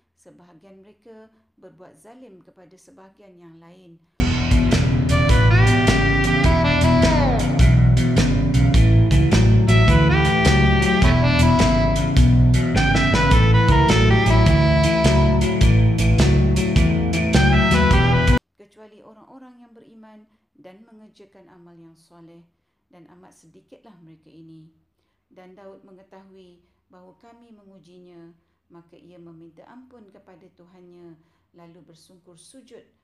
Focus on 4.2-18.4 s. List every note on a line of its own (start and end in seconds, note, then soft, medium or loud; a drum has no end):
4.20 4.40 E1 medium
4.20 4.48 E2 medium
4.20 4.48 B2 medium
4.51 4.65 G#1 medium
4.51 4.70 E2 medium
4.51 4.70 B2 medium
4.51 kick medium
4.51 closed hi-hat medium
4.71 4.97 E1 medium
4.71 5.05 E2 medium
4.71 5.05 C#3 medium
4.71 snare loud
4.71 closed hi-hat medium
5.09 5.23 E1 medium
5.09 5.27 E2 medium
5.09 5.28 C#3 medium
5.09 5.32 D5 medium
5.09 closed hi-hat medium
5.29 5.68 A1 medium
5.29 5.62 E2 medium
5.29 5.63 B2 medium
5.29 5.48 B4 medium
5.29 kick loud
5.29 closed hi-hat medium
5.50 6.24 G4 medium
5.66 5.85 E2 medium
5.66 5.85 B2 medium
5.66 closed hi-hat medium
5.87 6.26 G#1 medium
5.87 6.20 E2 medium
5.87 6.20 C#3 medium
5.87 snare loud
5.87 closed hi-hat medium
6.24 6.42 E2 medium
6.24 6.42 C#3 medium
6.24 6.44 G4 medium
6.24 closed hi-hat medium
6.44 6.69 E1 medium
6.44 6.78 E2 medium
6.44 6.78 B2 medium
6.44 6.63 E4 medium
6.44 kick loud
6.44 closed hi-hat medium
6.64 6.82 D4 medium
6.81 6.95 E1 medium
6.81 6.99 E2 medium
6.81 7.00 B2 medium
6.81 7.39 E4 medium
6.81 closed hi-hat medium
7.01 7.40 G#1 medium
7.01 7.35 E2 medium
7.01 7.35 C#3 medium
7.01 snare loud
7.01 closed hi-hat medium
7.39 7.57 E2 medium
7.39 7.57 C#3 medium
7.39 closed hi-hat medium
7.59 7.98 B1 medium
7.59 7.93 E2 medium
7.59 7.93 B2 loud
7.59 kick loud
7.59 closed hi-hat medium
7.97 8.15 E2 medium
7.97 8.15 B2 medium
7.97 closed hi-hat medium
8.16 8.41 G#1 medium
8.16 8.49 E2 medium
8.16 8.50 C#3 medium
8.16 snare loud
8.16 closed hi-hat medium
8.54 8.67 B1 medium
8.54 8.72 E2 medium
8.54 8.72 C#3 medium
8.54 closed hi-hat medium
8.74 8.99 A1 medium
8.74 9.07 A2 medium
8.74 9.07 E3 medium
8.74 kick loud
8.74 closed hi-hat medium
9.11 9.24 C#2 medium
9.11 9.29 A2 medium
9.11 9.29 E3 medium
9.11 kick medium
9.11 closed hi-hat medium
9.31 9.56 A1 medium
9.31 9.64 A2 medium
9.31 9.64 F#3 medium
9.31 snare medium
9.31 closed hi-hat medium
9.68 9.82 A1 medium
9.68 9.86 A2 medium
9.68 9.86 F#3 medium
9.68 9.92 E5 medium
9.68 closed hi-hat medium
9.87 10.27 D2 medium
9.87 10.21 A2 medium
9.87 10.21 E3 loud
9.87 10.08 B4 medium
9.87 kick loud
9.87 closed hi-hat medium
10.09 10.82 G4 loud
10.24 10.43 A2 medium
10.24 10.43 E3 medium
10.24 closed hi-hat medium
10.45 10.84 C#2 medium
10.45 10.78 A2 medium
10.45 10.78 F#3 medium
10.45 snare loud
10.45 closed hi-hat medium
10.81 11.00 A2 medium
10.81 11.00 F#3 medium
10.81 closed hi-hat medium
10.86 11.03 G4 medium
11.01 11.27 E1 medium
11.01 11.35 E2 medium
11.01 11.35 B2 medium
11.01 11.11 A3 medium
11.01 11.10 C#4 medium
11.01 11.26 E4 medium
11.01 kick loud
11.01 closed hi-hat medium
11.24 11.42 D4 medium
11.38 11.53 E1 medium
11.38 11.57 E2 medium
11.38 11.58 B2 medium
11.38 closed hi-hat medium
11.42 11.97 E4 medium
11.59 11.98 G#1 medium
11.59 11.93 E2 medium
11.59 11.93 C#3 medium
11.59 snare loud
11.59 closed hi-hat medium
11.96 12.15 E2 medium
11.96 12.15 C#3 medium
11.96 closed hi-hat medium
12.16 12.56 B1 medium
12.16 12.50 E2 medium
12.16 12.50 B2 medium
12.16 kick loud
12.16 closed hi-hat medium
12.54 12.72 E2 medium
12.54 12.73 B2 medium
12.54 closed hi-hat medium
12.74 12.99 G#1 medium
12.74 13.08 E2 medium
12.74 13.08 C#3 medium
12.74 12.97 G5 medium
12.74 snare medium
12.95 13.13 E5 medium
12.95 snare medium
13.11 13.25 G#1 medium
13.11 13.30 E2 medium
13.11 13.31 C#3 medium
13.11 13.35 B4 loud
13.11 snare medium
13.31 13.56 A1 medium
13.31 13.66 A2 medium
13.31 13.66 E3 medium
13.31 13.51 A4 medium
13.31 kick loud
13.31 closed hi-hat medium
13.54 13.71 B4 medium
13.68 13.82 C#2 medium
13.68 13.88 A2 medium
13.68 13.88 E3 medium
13.68 13.89 A#4 medium
13.68 kick medium
13.68 closed hi-hat medium
13.89 14.14 A1 medium
13.89 14.23 A2 medium
13.89 14.23 F#3 medium
13.89 14.08 A4 medium
13.89 snare loud
13.89 closed hi-hat medium
14.10 14.28 G4 medium
14.26 14.40 A1 medium
14.26 14.45 A2 medium
14.26 14.45 F#3 medium
14.26 closed hi-hat medium
14.30 15.40 E4 loud
14.46 14.85 D2 medium
14.46 14.80 A2 medium
14.46 14.80 E3 loud
14.46 kick loud
14.46 closed hi-hat medium
14.83 15.02 A2 medium
14.83 15.02 E3 medium
14.83 closed hi-hat medium
15.04 15.42 C#2 medium
15.04 15.37 A2 medium
15.04 15.38 F#3 medium
15.04 snare loud
15.04 closed hi-hat medium
15.41 15.60 A2 medium
15.41 15.60 F#3 medium
15.41 closed hi-hat medium
15.61 15.86 A1 medium
15.61 15.95 A2 medium
15.61 15.95 E3 medium
15.61 kick loud
15.61 closed hi-hat medium
15.98 16.12 A1 medium
15.98 16.17 A2 medium
15.98 16.17 E3 medium
15.98 closed hi-hat medium
16.18 16.57 C#2 medium
16.18 16.52 A2 medium
16.18 16.53 F#3 medium
16.18 snare loud
16.18 closed hi-hat medium
16.56 16.74 A2 medium
16.56 16.74 F#3 medium
16.56 closed hi-hat medium
16.76 17.15 E2 medium
16.76 17.10 A2 medium
16.76 17.10 E3 loud
16.76 kick loud
16.76 closed hi-hat medium
17.13 17.31 A2 medium
17.13 17.32 E3 medium
17.13 closed hi-hat medium
17.33 17.59 C#2 medium
17.33 17.67 A2 medium
17.33 17.67 F#3 loud
17.33 17.56 G5 medium
17.33 snare loud
17.33 closed hi-hat medium
17.54 17.76 E5 loud
17.70 17.84 D#2 medium
17.70 17.89 A2 medium
17.70 17.89 F#3 medium
17.70 snare soft
17.70 closed hi-hat medium
17.75 17.92 B4 loud
17.91 18.16 E1 medium
17.91 18.24 E2 medium
17.91 18.24 B2 medium
17.91 18.15 G4 medium
17.91 kick loud
17.91 closed hi-hat medium
18.13 18.30 B4 medium
18.27 18.38 G#1 medium
18.27 18.38 E2 medium
18.27 18.38 B2 medium
18.27 kick medium
18.27 closed hi-hat medium
18.32 18.38 B4 medium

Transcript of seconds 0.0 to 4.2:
sebahagian mereka berbuat zalim kepada sebahagian yang lain